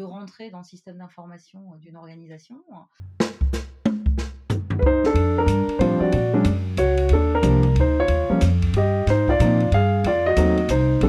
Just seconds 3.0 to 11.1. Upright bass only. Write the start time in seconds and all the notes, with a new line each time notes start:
5.14 F2
5.46 G2
5.67 muted upright bass stroke
5.79 A2
6.00 muted upright bass stroke
6.13 A#2
6.44 F#2
6.77 C#2
7.10 D#2
7.43 C2
7.75 D2
8.08 D#2
8.29 muted upright bass stroke
8.41 F2
8.73 G2
9.06 G#2
9.39 A#2
9.71 G2
10.04 F2
10.36 D#2
10.69 C2
11.01 A#1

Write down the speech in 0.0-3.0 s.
rentrer dans le système d'information d'une organisation.